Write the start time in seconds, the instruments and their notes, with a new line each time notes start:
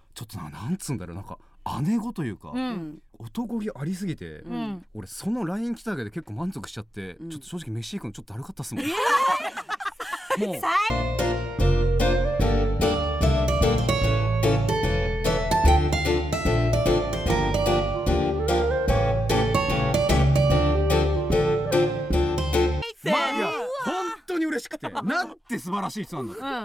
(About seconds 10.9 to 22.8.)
Already playing: upright bass A#1, steel-string acoustic guitar D4 F4 C5
11.19 steel-string acoustic guitar A#3 D4 F4 A#4 C5
11.59 upright bass F1, steel-string acoustic guitar A#3 D4 F4 C5, clarinet A#4
11.99 steel-string acoustic guitar A#3 D4 F4 C5, clarinet C5
12.25 clarinet D5
12.39 upright bass G1, steel-string acoustic guitar D3 G3 A#3 D4 A4, clarinet A4
12.80 upright bass D2, steel-string acoustic guitar D3 G3 A#3 D4 A4 D5
13.21 upright bass C2, steel-string acoustic guitar D3 G3 A#3 D4 A4 E5
13.48 steel-string acoustic guitar D5
13.61 upright bass A#1, steel-string acoustic guitar D3 G3 A#3 D4 A4
13.78 steel-string acoustic guitar C5
13.89 steel-string acoustic guitar C#5
14.01 upright bass A1, steel-string acoustic guitar C#3 E3 A3 C#4 A4
14.43 steel-string acoustic guitar C#3 E3 A3 C#4 A4
14.69 steel-string acoustic guitar A4
14.83 upright bass E1, steel-string acoustic guitar C#3 E3 A3 C#4 A4
15.24 steel-string acoustic guitar C#3 E3 A3 C#4 A4 E5
15.51 steel-string acoustic guitar A5
15.64 upright bass D2, steel-string acoustic guitar D3 F3 C4 D4 A4 G5
15.93 steel-string acoustic guitar F5
16.05 steel-string acoustic guitar D3 F3 C4 D4 A4
16.33 steel-string acoustic guitar E5
16.45 upright bass A#1, steel-string acoustic guitar D3 F3 C4 D4 A4
16.73 steel-string acoustic guitar D5
16.86 upright bass A1, steel-string acoustic guitar D3 F3 C4 D4 A4
17.13 steel-string acoustic guitar C5
17.26 upright bass G1, steel-string acoustic guitar D3 F3 A#3 D4 G4
17.30 steel-string acoustic guitar A#4
17.54 steel-string acoustic guitar D5
17.66 steel-string acoustic guitar D3 F3 A#3 D4 G4
17.93 clarinet F4
18.06 upright bass D2, steel-string acoustic guitar D3 F3 A#3 D4 G4, clarinet G4
18.39 clarinet A4
18.47 steel-string acoustic guitar D3 F3 A#3 D4 G4, clarinet A#4
18.71 clarinet C5
18.87 upright bass A1, steel-string acoustic guitar C#3 E3 A3 C#4 G4, clarinet C#5
19.29 steel-string acoustic guitar C#3 E3 A3 C#4 G4 A4
19.54 steel-string acoustic guitar C#5
19.68 upright bass A#1, steel-string acoustic guitar C#3 E3 A3 C#4 G4
19.94 steel-string acoustic guitar D5
20.09 upright bass C#2, steel-string acoustic guitar C#3 E3 A3 C#4 G4 E5
20.35 steel-string acoustic guitar D5
20.50 upright bass D2, steel-string acoustic guitar D3 F3 C4 D4 A4
20.74 clarinet G4
20.90 steel-string acoustic guitar D3 F3 C4 D4 A4
21.16 clarinet F4
21.30 upright bass A1, steel-string acoustic guitar D3 F3 C4 D4 A4, clarinet A4
21.66 clarinet D5
21.71 steel-string acoustic guitar D3 F3 C4 D4 A4, clarinet C5
22.10 upright bass D2, steel-string acoustic guitar D3 F3 C4 D4 A4
22.38 steel-string acoustic guitar C5
22.53 steel-string acoustic guitar D3 F3 C4 D4 A4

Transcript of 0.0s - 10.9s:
ちょっとななんつうんだろうなんか姉子というか、うん。男気ありすぎて、うん。俺その LINE 来ただけで結構満足しちゃって、ん。ちょっと正直飯行くのちょっとだるかったっすもん。もう最